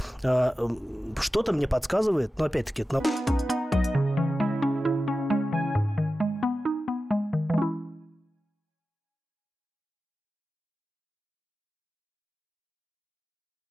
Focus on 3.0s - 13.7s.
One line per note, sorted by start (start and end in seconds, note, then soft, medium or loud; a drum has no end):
3.00 3.27 B2 medium
3.00 3.50 F#3 medium
3.00 3.48 B3 medium
3.00 3.26 C#4 loud
3.00 3.26 D#4 medium
3.00 3.95 B4 medium
3.05 3.95 B3 medium
3.05 3.95 D#4 medium
3.05 snare loud
3.05 closed hi-hat medium
3.17 closed hi-hat medium
3.27 3.95 C#4 medium
3.27 3.48 D#4 medium
3.27 kick medium
3.27 closed hi-hat medium
3.39 closed hi-hat medium
3.49 3.95 B3 medium
3.49 3.95 D#4 medium
3.49 closed hi-hat medium
3.72 3.95 F#3 medium
3.72 3.94 D#5 medium
3.72 kick medium
3.72 closed hi-hat soft
3.84 closed hi-hat medium
3.94 4.61 C#3 medium
3.94 5.07 C#3 medium
4.17 5.30 E3 medium
4.17 5.07 C#4 medium
4.40 5.29 G#3 medium
4.40 5.75 E4 medium
4.62 4.84 C#3 medium
4.62 5.06 C#4 loud
4.85 5.75 C#3 medium
4.85 5.75 E4 medium
5.08 5.75 C#4 medium
5.08 5.29 C#4 medium
5.30 5.75 G#3 loud
5.30 5.75 C#4 medium
5.53 5.75 E3 medium
5.53 5.75 G#5 medium
5.75 6.88 G#2 medium
5.98 7.11 D#3 medium
6.20 7.09 G#3 medium
6.43 6.87 B3 loud
6.65 7.56 D#4 medium
6.88 7.56 B3 medium
7.11 7.52 G#3 medium
7.33 7.56 D#3 medium
7.50 11.84 E3 medium
7.50 11.88 G#3 medium
7.58 11.92 C#4 medium
7.62 11.96 E4 medium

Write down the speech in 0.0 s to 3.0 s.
А, Что-то мне подсказывает, но опять-таки это на